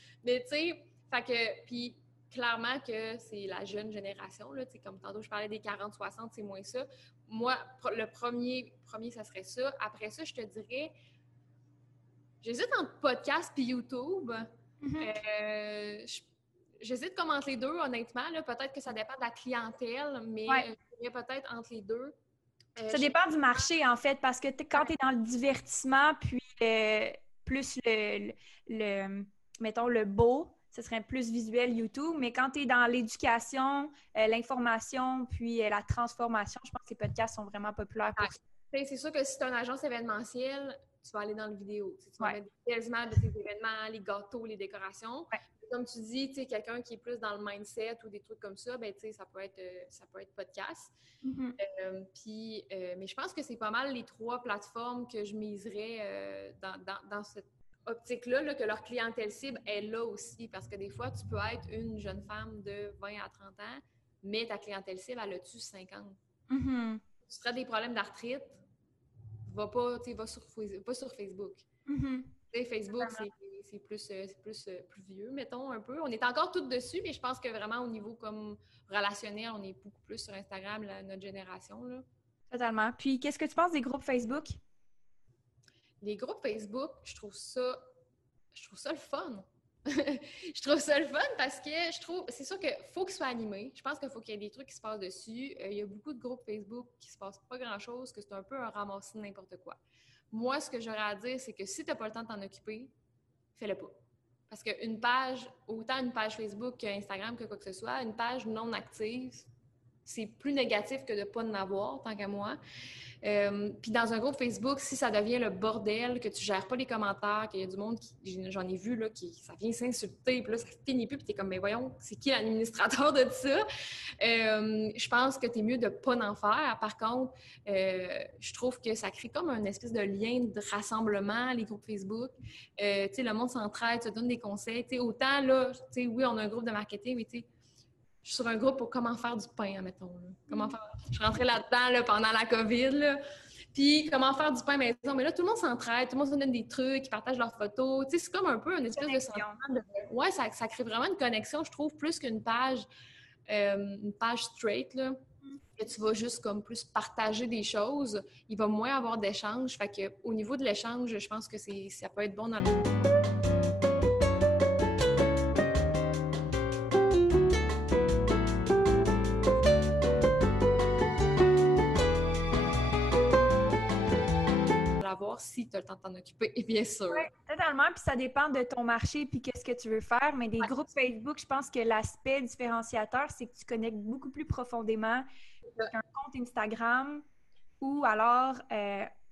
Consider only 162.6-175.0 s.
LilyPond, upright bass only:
\new Staff \with { instrumentName = "Upright bass" } { \clef bass \time 4/4 \key d \major \tempo 4 = 155 gis,8 gis,4. g,4. g,8 | fis,8 fis,4. cis,4. fis,8 | ees,8 ees,4. bes,,4. ees,8 | d,8 d,4. a,,4. b,,8 |
a,,8 a,,4. d,4. a,,8 | \key g \major g,,4. d,8 d,8 d,4. | e,,4. b,,8 b,,8 b,,4. | a,,4. e,8 e,8 e,4. | }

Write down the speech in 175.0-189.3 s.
l'avoir si tu as le temps de t'en occuper, bien sûr. Oui, totalement. Puis ça dépend de ton marché puis qu'est-ce que tu veux faire. Mais des groupes Facebook, je pense que l'aspect différenciateur, c'est que tu connectes beaucoup plus profondément qu'un compte Instagram ou alors euh,